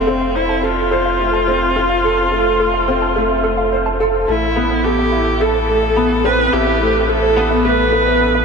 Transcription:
0.00 4.25 F1 medium
0.00 0.37 C4 medium
0.07 0.34 C4 medium
0.07 0.14 A4 medium
0.21 0.31 F5 medium
0.36 0.65 E4 medium
0.36 0.52 C5 medium
0.49 0.53 A5 medium
0.63 3.72 F4 medium
0.63 0.67 A4 medium
0.63 0.80 A4 medium
0.91 0.98 A4 medium
0.91 1.08 C5 medium
1.05 1.15 F5 medium
1.20 1.47 A3 medium
1.33 1.38 A5 medium
1.48 1.74 C4 medium
1.48 1.52 A4 medium
1.76 2.03 F4 medium
1.76 1.82 A4 medium
1.90 1.99 F5 medium
2.04 2.31 A4 medium
2.18 2.22 A5 medium
2.32 2.48 A3 medium
2.32 2.36 A4 medium
2.60 2.87 A3 medium
2.60 2.66 A4 medium
2.74 2.84 F5 medium
2.88 3.15 C4 medium
3.02 3.06 A5 medium
3.16 3.32 A3 medium
3.16 3.20 A4 medium
3.44 3.71 A3 medium
3.44 3.50 A4 medium
3.57 3.67 F5 medium
3.72 3.99 C5 medium
3.86 3.90 A5 medium
4.00 4.04 A4 medium
4.00 4.16 A4 medium
4.28 6.49 A1 medium
4.28 4.44 A3 medium
4.28 4.86 E4 medium
4.28 4.32 A4 medium
4.56 4.83 B3 medium
4.56 4.63 A4 loud
4.70 4.80 C5 medium
4.84 5.42 G4 medium
4.84 5.00 A4 medium
4.99 5.02 E5 medium
5.12 5.28 E4 medium
5.12 5.16 A4 medium
5.40 5.47 A4 medium
5.40 5.56 A4 medium
5.40 6.27 A4 medium
5.55 5.64 C5 medium
5.68 5.95 A3 medium
5.83 5.86 E5 medium
5.96 6.23 B3 medium
5.96 6.00 A4 medium
6.24 6.51 C4 medium
6.24 6.31 A4 medium
6.24 6.55 B4 loud
6.39 6.48 C5 medium
6.53 8.44 A1 loud
6.53 6.79 E4 medium
6.53 7.11 G4 medium
6.67 6.71 E5 medium
6.81 6.97 A3 medium
6.81 6.85 A4 medium
7.09 7.35 A3 medium
7.09 7.15 A4 medium
7.09 7.65 A4 medium
7.22 7.32 C5 medium
7.36 7.63 B3 medium
7.50 7.54 E5 medium
7.65 7.81 A3 medium
7.65 7.69 A4 medium
7.65 8.44 B4 medium
7.93 8.19 B3 medium
7.93 7.99 A4 medium
8.07 8.16 C5 medium
8.21 8.37 A4 medium
8.35 8.39 E5 medium

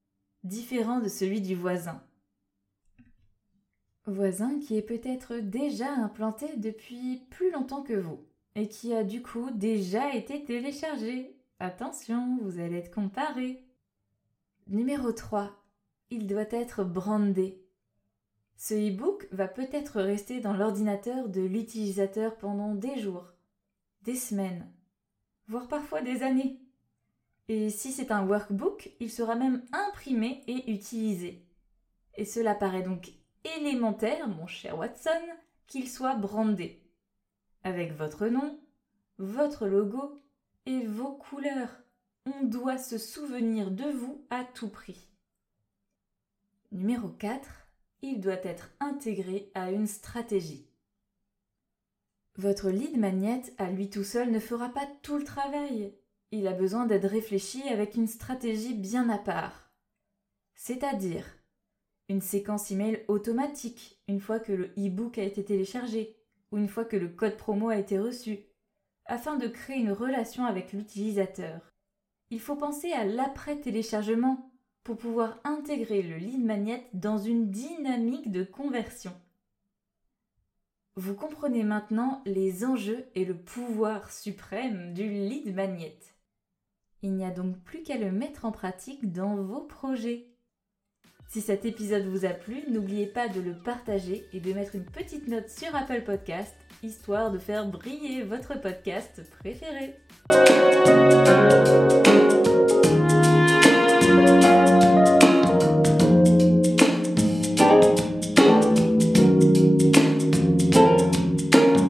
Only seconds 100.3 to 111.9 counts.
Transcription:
100.30 102.40 D#3 medium
100.30 102.40 C#4 medium
100.30 102.40 F#4 medium
100.30 100.49 C#5 loud
100.30 100.88 D#5 medium
100.30 closed hi-hat soft
100.30 maracas soft
100.34 100.48 C5 loud
100.46 100.88 C#5 loud
100.46 finger snap medium
100.46 snare loud
100.46 closed hi-hat medium
100.46 maracas medium
100.72 maracas soft
100.85 101.86 C#2 medium
100.85 101.43 A#3 medium
100.85 101.43 C#4 medium
100.85 101.44 F#4 medium
100.85 101.13 D#5 loud
100.85 kick medium
100.85 closed hi-hat medium
100.85 maracas soft
101.11 101.19 C#5 medium
101.11 closed hi-hat soft
101.11 maracas medium
101.25 101.51 G#3 medium
101.25 101.52 C#4 medium
101.25 101.52 F#4 medium
101.25 101.52 C5 loud
101.25 closed hi-hat medium
101.25 maracas medium
101.50 101.67 A#4 medium
101.50 kick medium
101.50 maracas soft
101.65 102.07 G#4 medium
101.65 closed hi-hat medium
101.90 closed hi-hat soft
101.90 maracas soft
102.05 102.25 G#3 medium
102.05 102.25 C#4 medium
102.05 102.46 F#4 medium
102.05 102.26 F#4 medium
102.05 finger snap medium
102.05 snare loud
102.05 closed hi-hat medium
102.05 maracas medium
102.30 maracas soft
102.44 102.71 A#4 medium
102.44 kick medium
102.44 closed hi-hat medium
102.68 103.07 G#4 medium
102.68 closed hi-hat soft
102.68 maracas medium
102.83 103.40 D#2 loud
102.83 105.56 C#3 medium
102.83 105.56 A#3 medium
102.83 105.56 F4 medium
102.83 kick loud
102.83 closed hi-hat medium
102.83 maracas medium
103.09 maracas soft
103.23 closed hi-hat medium
103.23 maracas medium
103.48 closed hi-hat soft
103.48 maracas soft
103.62 104.18 A#4 medium
103.62 finger snap medium
103.62 snare loud
103.62 closed hi-hat medium
103.62 maracas medium
103.89 maracas soft
104.01 105.02 F#2 medium
104.01 105.17 F#3 medium
104.01 105.17 C#4 medium
104.01 105.18 F4 medium
104.01 kick medium
104.01 closed hi-hat medium
104.01 maracas medium
104.18 104.44 C#5 medium
104.27 maracas medium
104.41 104.62 F#3 medium
104.41 104.63 C#4 medium
104.41 104.63 F4 medium
104.41 104.97 F5 loud
104.41 closed hi-hat medium
104.41 maracas medium
104.66 maracas soft
104.81 kick medium
104.81 closed hi-hat medium
104.97 105.50 D#5 medium
105.05 closed hi-hat soft
105.05 maracas soft
105.21 105.41 F#3 medium
105.21 105.41 C#4 medium
105.21 105.42 F4 medium
105.21 finger snap medium
105.21 snare loud
105.21 closed hi-hat medium
105.21 maracas medium
105.43 105.57 F2 medium
105.43 kick medium
105.43 maracas soft
105.49 105.85 A#4 medium
105.60 105.95 D#2 medium
105.60 closed hi-hat medium
105.84 kick loud
105.84 closed hi-hat soft
105.84 maracas medium
105.99 106.56 F2 medium
105.99 108.32 F3 medium
105.99 108.32 A#3 soft
105.99 108.33 D#4 medium
105.99 108.33 G#4 soft
105.99 kick loud
105.99 closed hi-hat medium
105.99 maracas medium
106.03 108.34 C5 medium
106.26 maracas soft
106.40 closed hi-hat soft
106.64 maracas soft
106.78 finger snap medium
106.78 snare loud
106.78 closed hi-hat medium
106.78 maracas medium
107.04 maracas soft
107.17 108.18 G#2 medium
107.17 kick medium
107.17 open hi-hat soft
107.17 maracas soft
107.43 closed hi-hat soft
107.43 maracas soft
107.57 107.83 C4 medium
107.57 107.84 D#4 medium
107.57 107.84 G#4 medium
107.57 closed hi-hat medium
107.57 maracas medium
107.82 kick medium
107.82 maracas soft
107.97 kick medium
107.97 closed hi-hat medium
107.97 maracas soft
108.22 maracas soft
108.36 109.16 E2 loud
108.36 109.16 E3 medium
108.36 109.16 A3 medium
108.36 108.62 D4 medium
108.36 109.16 D4 medium
108.36 108.63 G4 medium
108.36 109.16 G4 medium
108.36 108.63 A4 medium
108.36 108.46 A#4 medium
108.36 finger snap medium
108.36 snare loud
108.36 closed hi-hat medium
108.36 maracas medium
108.45 109.20 B4 medium
108.62 maracas soft
108.76 kick medium
108.76 closed hi-hat medium
108.76 maracas soft
109.00 closed hi-hat soft
109.00 maracas soft
109.14 109.72 F#2 medium
109.14 111.89 D#3 medium
109.14 111.89 G#3 medium
109.14 111.89 C#4 medium
109.14 111.89 F#4 medium
109.14 kick loud
109.14 closed hi-hat medium
109.14 maracas medium
109.18 111.89 A#4 medium
109.41 maracas soft
109.55 closed hi-hat medium
109.80 maracas soft
109.93 finger snap medium
109.93 snare loud
109.93 closed hi-hat medium
109.93 maracas medium
110.20 maracas soft
110.33 111.33 F2 medium
110.33 kick medium
110.33 closed hi-hat medium
110.33 maracas soft
110.59 closed hi-hat soft
110.59 maracas soft
110.72 110.99 C#4 medium
110.72 110.99 F4 medium
110.72 111.00 A#4 medium
110.72 kick medium
110.72 closed hi-hat medium
110.72 maracas medium
110.99 maracas soft
111.13 kick medium
111.13 closed hi-hat medium
111.13 maracas soft
111.38 maracas soft
111.52 111.73 C#4 medium
111.52 111.73 F4 medium
111.52 111.73 A#4 medium
111.52 finger snap medium
111.52 snare loud
111.52 closed hi-hat medium
111.52 maracas medium
111.75 111.89 F#2 medium
111.75 kick medium
111.75 maracas soft

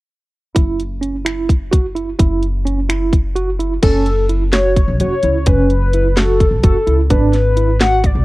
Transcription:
0.55 2.16 F#1 medium
0.55 0.81 E4 medium
0.55 kick medium
0.55 closed hi-hat medium
0.80 closed hi-hat soft
1.01 1.15 C#4 soft
1.01 closed hi-hat soft
1.25 1.52 E4 medium
1.25 finger snap medium
1.25 closed hi-hat medium
1.49 kick medium
1.49 closed hi-hat soft
1.71 1.85 F#4 medium
1.71 kick medium
1.71 closed hi-hat medium
1.95 2.08 E4 medium
1.95 closed hi-hat soft
2.19 3.80 F#1 medium
2.19 2.45 E4 medium
2.19 kick medium
2.19 closed hi-hat medium
2.43 closed hi-hat soft
2.65 2.79 C#4 medium
2.65 closed hi-hat medium
2.89 3.15 E4 medium
2.89 finger snap medium
2.89 closed hi-hat medium
3.13 kick medium
3.13 closed hi-hat soft
3.36 3.49 F#4 medium
3.36 closed hi-hat medium
3.59 3.73 E4 medium
3.59 closed hi-hat soft
3.82 4.89 F#1 medium
3.82 4.09 C#4 medium
3.82 4.26 A4 loud
3.82 kick medium
3.82 closed hi-hat medium
3.82 crash medium
4.06 closed hi-hat soft
4.29 4.43 E4 medium
4.29 closed hi-hat soft
4.53 4.79 F#4 medium
4.53 4.96 C#5 medium
4.53 snare medium
4.53 closed hi-hat medium
4.76 kick medium
4.76 closed hi-hat medium
4.88 4.97 B1 medium
5.00 5.09 F#1 medium
5.00 5.14 F#4 medium
5.00 5.49 C#5 medium
5.00 closed hi-hat medium
5.23 5.48 C#2 medium
5.23 5.37 E4 medium
5.23 closed hi-hat soft
5.46 6.52 F#1 medium
5.46 5.73 C#4 medium
5.46 6.19 B4 medium
5.46 kick medium
5.46 closed hi-hat medium
5.70 closed hi-hat soft
5.93 6.07 E4 medium
5.93 closed hi-hat medium
6.17 6.43 F#4 medium
6.17 6.63 A4 medium
6.17 snare medium
6.17 closed hi-hat medium
6.40 kick medium
6.40 closed hi-hat soft
6.51 6.60 B1 medium
6.63 6.73 F#1 medium
6.63 6.76 F#4 medium
6.63 6.96 A4 medium
6.63 kick medium
6.63 closed hi-hat medium
6.87 7.12 C#2 medium
6.87 7.00 E4 medium
6.87 closed hi-hat soft
7.10 8.17 G#1 medium
7.10 7.37 D4 medium
7.10 7.76 B4 medium
7.10 kick medium
7.10 closed hi-hat medium
7.33 snare soft
7.33 closed hi-hat soft
7.57 7.70 E4 medium
7.57 closed hi-hat medium
7.81 8.07 F#4 medium
7.81 8.07 F#5 loud
7.81 snare medium
7.81 closed hi-hat medium
8.04 8.24 D5 medium
8.04 kick medium
8.04 closed hi-hat soft
8.15 8.24 C#2 medium

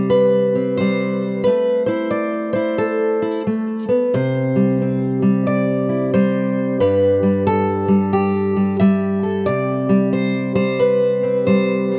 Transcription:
0.00 1.46 C3 medium
0.00 0.79 G3 medium
0.00 0.76 C5 medium
0.10 1.43 B4 medium
0.55 2.78 C4 soft
0.77 1.47 G3 medium
0.77 1.45 C5 medium
1.44 3.46 A3 medium
1.44 1.86 B4 medium
1.86 2.55 E4 medium
1.86 2.52 C5 medium
2.11 3.20 D5 medium
2.53 3.21 E4 medium
2.53 3.46 C5 medium
2.78 4.12 A4 medium
3.22 3.46 E4 soft
3.47 3.88 A3 medium
3.89 4.13 B3 medium
4.14 6.81 C3 medium
4.14 5.89 C5 medium
4.56 5.22 G3 medium
4.82 6.81 C4 soft
5.22 6.14 G3 medium
5.47 6.80 D5 medium
5.89 6.13 E4 soft
6.14 6.80 G3 medium
6.14 6.80 C5 medium
6.80 9.47 G2 medium
6.80 7.22 G3 soft
6.80 8.12 G4 medium
6.80 7.46 B4 medium
7.23 7.88 G3 medium
7.47 8.80 A4 medium
7.88 8.55 G3 medium
8.13 8.79 G4 medium
8.56 8.79 G3 soft
8.80 9.88 G3 medium
8.80 9.46 E5 loud
9.23 9.44 A4 medium
9.46 11.99 C3 medium
9.46 10.12 D5 loud
9.89 10.54 G3 medium
10.13 10.54 C5 medium
10.55 11.47 G3 medium
10.55 11.46 C5 medium
10.79 11.99 B4 medium
11.23 11.99 C4 soft
11.47 11.99 G3 medium
11.47 11.99 C5 medium

